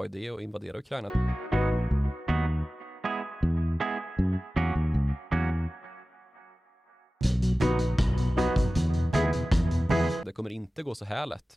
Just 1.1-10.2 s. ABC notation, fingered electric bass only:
X:1
M:4/4
L:1/16
Q:1/4=79
K:B
V:1 name="Fingered electric bass" clef=bass
B,,, z G,,, A,,, C,, z D,,2 z4 E,,2 z2 | F,, z E,, D,, C,, z E,,2 z8 | B,,,2 A,,,2 B,,,3 z E,,2 D,, z E,,2 E,, z |]